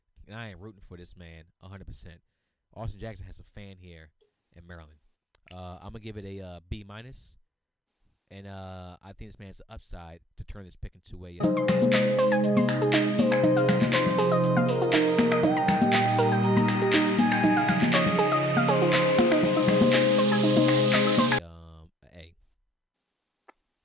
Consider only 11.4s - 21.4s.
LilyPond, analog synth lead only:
\new Staff \with { instrumentName = "Analog synth lead" } { \time 4/4 \key aes \major \tempo 4 = 120 c''2 ees''4. c''8~ | c''4 c''4. bes'4. | g''2 bes''4. aes''8~ | aes''4 ees''4. c''4. |
c''2 c''2 | }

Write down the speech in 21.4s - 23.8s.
um a A.